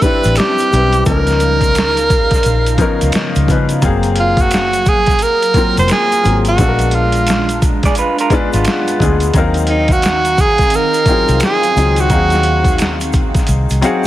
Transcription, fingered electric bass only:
0.03 muted fingered electric bass stroke medium
0.25 0.37 A1 loud
0.73 1.04 B1 medium
1.07 2.27 C#2 loud
2.46 2.77 A#1 medium
2.79 muted fingered electric bass stroke soft
3.02 3.13 C#2 medium
3.36 3.47 C#2 medium
3.49 3.85 C#3 medium
3.83 5.04 F#1 loud
5.55 muted fingered electric bass stroke medium
5.78 5.89 F1 medium
6.25 6.56 G#1 medium
6.59 7.79 A#1 loud
8.31 muted fingered electric bass stroke soft
8.54 8.65 G#1 loud
9.01 9.32 D2 loud
9.35 10.55 D#2 loud
11.06 muted fingered electric bass stroke medium
11.29 11.40 C2 medium
11.76 12.07 C#2 medium
12.11 13.31 D#2 loud
13.48 13.68 C2 loud
13.70 13.82 C2 medium

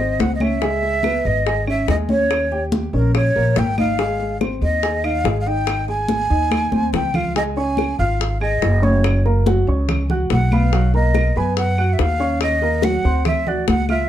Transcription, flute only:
0.00 0.22 D#5 medium
0.21 0.34 F#5 medium
0.35 0.44 D#5 medium
0.42 1.28 E5 loud
1.26 1.68 D#5 medium
1.69 1.88 E5 medium
1.90 1.96 D#5 medium
2.11 2.63 C#5 medium
2.95 3.14 A#4 medium
3.16 3.60 C#5 medium
3.58 3.78 G5 loud
3.79 4.38 F5 loud
4.63 5.06 D#5 medium
5.05 5.40 F5 loud
5.41 5.49 F5 medium
5.47 5.88 G5 loud
5.89 6.90 G#5 loud
6.95 7.17 G5 medium
7.16 7.36 F5 medium
7.37 7.43 D#5 loud
7.58 7.97 G#5 loud
7.99 8.38 F5 medium
8.42 8.85 D#5 medium
8.84 9.26 C#5 medium
10.32 10.55 F#5 medium
10.53 10.95 F5 loud
10.95 11.39 D#5 loud
11.37 11.57 G#5 medium
11.58 11.95 F#5 loud
11.93 12.02 E5 medium
12.01 12.42 F5 loud
12.43 12.86 D#5 loud
12.84 13.26 F#5 medium
13.27 13.49 E5 medium
13.48 13.68 D5 medium
13.69 13.88 F#5 medium
13.90 14.09 E5 medium

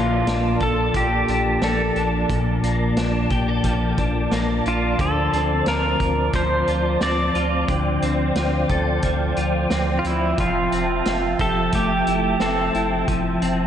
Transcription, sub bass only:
0.00 0.23 A#1 medium
0.27 0.57 A#1 medium
0.61 0.90 A#1 medium
0.95 1.24 A#1 loud
1.28 1.58 A#1 medium
1.62 1.92 A#1 medium
1.96 2.25 A#1 loud
2.30 2.59 A#1 loud
2.63 2.93 A#1 medium
2.97 3.26 A#1 medium
3.31 3.60 A#1 medium
3.64 3.94 A#1 loud
3.98 4.28 A#1 medium
4.32 4.61 A#1 loud
4.66 4.95 A#1 loud
4.99 5.29 D2 medium
5.33 5.62 D2 medium
5.66 5.96 D2 medium
6.00 6.30 D2 loud
6.34 6.63 D2 loud
6.68 6.97 D2 loud
7.02 7.31 D2 medium
7.35 7.65 D2 medium
7.69 7.98 D2 loud
8.02 8.32 D2 medium
8.36 8.66 D2 medium
8.70 8.99 D2 loud
9.03 9.33 D2 loud
9.37 9.67 D2 medium
9.71 10.01 D2 loud
10.05 10.34 D2 medium
10.38 10.68 F1 loud
10.72 11.02 F1 loud
11.06 11.36 F1 medium
11.40 11.69 F1 loud
11.73 12.03 F1 loud
12.07 12.37 F1 medium
12.41 12.70 F1 loud
12.75 13.04 F1 medium
13.08 13.38 F1 medium
13.42 13.67 F1 medium

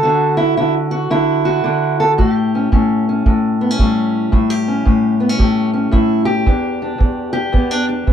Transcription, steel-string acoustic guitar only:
0.00 0.90 F#4 medium
0.00 0.37 A4 medium
0.05 0.57 D3 medium
0.37 0.56 E4 medium
0.57 1.09 D3 medium
0.57 0.73 E4 medium
0.91 1.44 F#4 medium
1.10 1.63 D3 medium
1.10 2.00 E4 medium
1.45 2.18 F#4 medium
1.64 2.18 D3 medium
1.64 2.16 D4 soft
2.00 2.11 A4 medium
2.18 2.71 A2 medium
2.18 3.79 G4 medium
2.55 2.72 C#4 soft
2.72 3.26 A2 medium
2.72 3.08 C#4 soft
3.09 3.61 C#4 soft
3.26 3.78 A2 medium
3.61 3.71 B3 soft
3.71 4.33 C#4 soft
3.79 4.31 A2 medium
3.79 6.47 G3 soft
4.32 4.84 A2 medium
4.32 4.50 E4 soft
4.50 5.38 G4 soft
4.68 5.20 C#4 soft
4.85 5.37 A2 medium
5.20 5.29 B3 soft
5.29 5.72 C#4 soft
5.39 5.90 A2 medium
5.39 5.92 G4 soft
5.74 6.44 C#4 soft
5.91 6.46 A2 medium
5.91 6.25 E4 medium
6.25 7.32 G4 medium
6.46 6.98 E2 medium
6.46 6.82 D4 medium
6.82 7.52 D4 soft
6.98 7.52 E2 medium
7.33 8.12 G4 medium
7.52 8.06 E2 medium
7.52 7.71 B3 soft
7.71 7.87 D4 soft
7.89 8.12 D4 soft
8.07 8.12 E2 medium

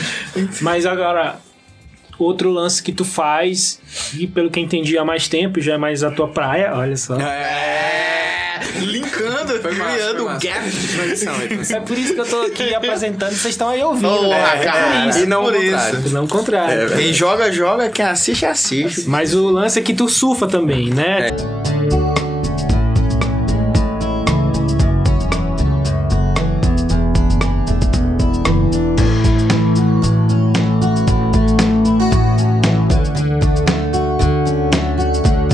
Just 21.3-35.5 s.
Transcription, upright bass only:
21.39 21.87 A1 medium
21.91 22.40 D2 medium
22.43 22.68 E1 medium
22.69 23.07 A1 loud
23.10 23.45 B1 medium
23.48 23.72 A1 medium
23.75 24.23 A1 loud
24.27 24.51 C#2 medium
24.54 24.78 C#2 medium
24.80 25.17 F#1 medium
25.21 25.56 E1 medium
25.59 26.07 C#2 medium
26.12 26.60 F#1 loud
26.63 26.87 E1 medium
26.90 27.27 E1 medium
27.30 27.65 F#1 medium
27.67 27.92 E1 loud
27.94 28.42 E1 loud
28.47 28.70 F#1 loud
28.72 28.96 E1 medium
28.98 29.99 A1 loud
30.03 31.04 A1 loud
31.08 32.08 A1 loud
32.12 32.87 A1 loud
32.90 34.17 D2 medium
34.22 35.22 D2 loud
35.25 35.54 D2 loud

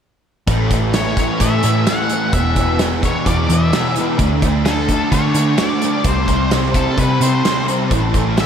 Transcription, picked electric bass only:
0.47 1.29 A1 medium
1.40 1.61 A2 medium
1.64 1.85 A2 medium
2.33 3.15 E1 loud
3.26 3.47 E2 medium
3.49 3.70 E2 loud
4.19 5.01 D2 medium
5.12 5.33 D3 medium
5.35 5.55 D3 medium
6.05 6.87 C2 medium
6.97 7.18 C3 medium
7.21 7.41 C3 medium
7.91 8.45 A1 medium

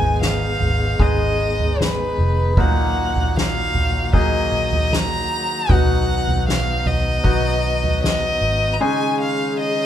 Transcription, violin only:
0.00 0.21 G#5 medium
0.23 1.03 F5 medium
1.02 1.83 D#5 medium
1.81 2.61 B4 medium
2.60 3.38 F#5 medium
3.37 4.14 F5 medium
4.16 4.95 D#5 medium
4.93 5.73 A#5 loud
5.71 6.48 F#5 medium
6.48 6.88 F5 medium
6.87 8.03 D#5 medium
8.04 8.75 D#5 medium
8.74 8.83 A#5 medium
8.81 9.20 G#5 medium
9.21 9.57 F5 medium
9.60 9.85 D#5 medium

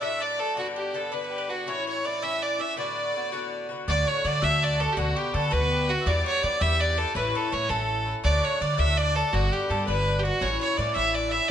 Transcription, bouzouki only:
0.01 0.39 A2 soft
0.01 0.39 F#3 medium
0.01 0.38 A3 medium
0.01 0.37 D4 medium
0.38 0.56 F#3 soft
0.38 0.57 A3 soft
0.38 0.56 D4 soft
0.56 0.92 G2 medium
0.56 0.93 D3 medium
0.56 0.94 B3 medium
0.56 0.94 D4 medium
0.93 1.11 G2 soft
0.93 1.12 D3 medium
0.93 1.11 B3 medium
0.93 1.10 D4 medium
1.12 1.50 G2 medium
1.12 1.50 D3 medium
1.12 1.49 B3 medium
1.12 1.48 D4 medium
1.49 1.67 D3 soft
1.49 1.67 B3 soft
1.49 1.67 D4 soft
1.66 2.03 A2 medium
1.66 2.03 E3 medium
1.66 2.05 C#4 medium
1.66 2.05 E4 medium
2.04 2.22 A2 medium
2.04 2.22 E3 medium
2.04 2.22 C#4 medium
2.04 2.21 E4 medium
2.22 2.60 A2 medium
2.22 2.60 E3 medium
2.22 2.58 C#4 medium
2.22 2.57 E4 medium
2.59 2.77 E3 soft
2.59 2.77 C#4 soft
2.59 2.77 E4 soft
2.76 3.13 A2 medium
2.76 3.15 D3 medium
2.76 3.15 B3 medium
2.76 3.16 F#4 medium
3.14 3.32 A2 medium
3.14 3.32 D3 medium
3.14 3.31 B3 medium
3.14 3.31 F#4 medium
3.32 3.71 A2 medium
3.32 3.71 D3 medium
3.32 3.69 B3 medium
3.32 3.69 F#4 medium
3.69 3.87 D3 medium
3.69 3.88 B3 soft
3.69 3.87 F#4 medium
3.88 4.23 A2 medium
3.88 4.24 D3 medium
3.88 4.25 A3 medium
3.88 4.26 F#4 medium
4.25 4.43 A2 medium
4.25 4.42 D3 medium
4.25 4.42 A3 medium
4.25 4.41 F#4 medium
4.42 4.80 A2 medium
4.42 4.80 D3 medium
4.42 4.80 A3 medium
4.42 4.78 F#4 medium
4.80 4.96 D3 soft
4.80 4.98 A3 soft
4.80 4.97 F#4 soft
4.97 5.32 B2 medium
4.97 5.33 D3 medium
4.97 5.34 B3 medium
4.97 5.35 F#4 medium
5.34 5.52 B2 medium
5.34 5.52 D3 medium
5.34 5.51 B3 medium
5.34 5.50 F#4 medium
5.51 5.90 B2 medium
5.51 5.89 D3 medium
5.51 5.88 B3 medium
5.51 5.87 F#4 medium
5.88 6.06 D3 soft
5.88 6.06 B3 soft
5.88 6.06 F#4 medium
6.06 6.41 G2 medium
6.06 6.42 E3 medium
6.06 6.43 B3 medium
6.06 6.44 G4 medium
6.42 6.61 G2 medium
6.42 6.61 E3 medium
6.42 6.60 B3 medium
6.42 6.59 G4 medium
6.61 6.99 G2 medium
6.61 6.98 E3 medium
6.61 6.98 B3 medium
6.61 6.96 G4 medium
6.97 7.14 E3 soft
6.97 7.15 B3 soft
6.97 7.15 G4 soft
7.14 7.49 A2 medium
7.14 7.51 E3 medium
7.14 7.51 C#4 medium
7.14 7.52 E4 medium
7.51 7.69 A2 medium
7.51 7.69 E3 medium
7.51 7.68 C#4 medium
7.51 7.68 E4 medium
7.69 8.07 A2 medium
7.69 8.07 E3 medium
7.69 8.06 C#4 medium
7.69 8.04 E4 medium
8.06 8.24 E3 soft
8.06 8.24 C#4 soft
8.06 8.24 E4 medium
8.23 8.59 A2 medium
8.23 8.60 F#3 medium
8.23 8.60 A3 medium
8.23 8.61 D4 medium
8.60 8.78 A2 medium
8.60 8.78 F#3 medium
8.60 8.77 A3 medium
8.60 8.77 D4 medium
8.78 9.16 A2 medium
8.78 9.16 F#3 medium
8.78 9.15 A3 medium
8.78 9.13 D4 medium
9.14 9.32 F#3 soft
9.14 9.33 A3 medium
9.14 9.33 D4 medium
9.32 9.67 G2 medium
9.32 9.68 D3 medium
9.32 9.69 B3 medium
9.32 9.70 D4 medium
9.69 9.87 G2 medium
9.69 9.87 D3 medium
9.69 9.86 B3 medium
9.69 9.86 D4 medium
9.87 10.25 G2 medium
9.87 10.24 D3 medium
9.87 10.24 B3 medium
9.87 10.22 D4 medium
10.23 10.41 D3 soft
10.23 10.41 B3 medium
10.23 10.41 D4 medium
10.40 10.76 A2 medium
10.40 10.77 E3 medium
10.40 10.78 C#4 medium
10.40 10.79 E4 medium
10.77 10.95 A2 medium
10.77 10.94 E3 medium
10.77 10.94 C#4 medium
10.77 10.93 E4 medium
10.94 11.33 A2 medium
10.94 11.32 E3 medium
10.94 11.31 C#4 medium
10.94 11.30 E4 medium
11.31 11.49 E3 soft
11.31 11.49 C#4 soft
11.31 11.49 E4 soft

